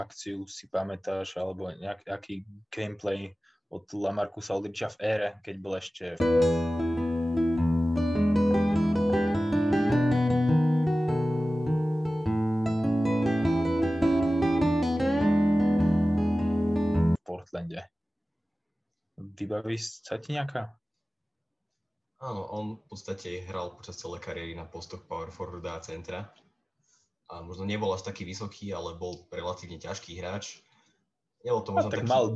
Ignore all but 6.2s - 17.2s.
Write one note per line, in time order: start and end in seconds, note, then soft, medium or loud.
6.20 6.39 E2 medium
6.20 6.97 B3 medium
6.20 6.78 E4 soft
6.20 6.42 B4 medium
6.20 6.80 D5 medium
6.40 7.56 E2 medium
6.40 8.17 G#4 medium
6.79 7.36 E4 soft
6.97 8.15 B3 medium
7.37 7.55 E4 soft
7.58 8.71 E2 medium
7.96 9.11 D4 soft
7.96 8.35 D5 medium
8.15 9.89 G#3 medium
8.36 8.75 B4 medium
8.54 8.74 G4 medium
8.72 9.32 E2 medium
8.72 8.94 E4 medium
8.96 9.34 B4 medium
9.12 9.51 D4 soft
9.12 9.33 G4 medium
9.34 9.72 G#2 medium
9.34 9.92 E4 medium
9.52 9.91 D4 medium
9.70 9.91 A2 medium
9.70 9.92 G4 medium
9.89 10.49 B2 medium
9.89 10.11 D4 medium
10.11 10.29 B3 medium
10.30 10.86 B3 medium
10.49 11.65 D#3 medium
10.87 12.23 F#4 soft
11.08 11.67 B2 medium
11.08 12.04 A4 soft
11.67 12.23 D#3 medium
12.05 12.24 A4 soft
12.26 13.43 A2 medium
12.66 13.44 E5 medium
12.84 14.01 C#4 medium
13.05 13.25 B4 medium
13.22 13.45 E4 soft
13.22 13.64 G4 medium
13.42 14.60 E2 medium
13.42 13.81 E4 medium
13.65 13.83 B4 medium
13.82 14.02 E4 soft
13.82 14.41 G4 medium
14.02 14.58 C#4 medium
14.02 14.21 E4 medium
14.23 14.61 E4 medium
14.42 14.61 G4 medium
14.61 15.78 E2 medium
14.61 14.82 D4 medium
14.82 14.99 B3 medium
15.00 15.21 G#3 soft
15.00 15.21 C#4 loud
15.21 16.38 G#3 medium
15.21 15.78 D4 loud
15.60 17.16 B3 soft
15.79 16.94 E2 medium
15.79 16.75 D4 medium
16.18 17.16 G#4 soft
16.39 17.16 G#3 medium
16.76 16.97 D4 soft
16.94 17.16 E2 medium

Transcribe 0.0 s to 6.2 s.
akciu si pamätáš, alebo nejaký gameplay od Lamarcusa Aldridgea v ére, keď bol ešte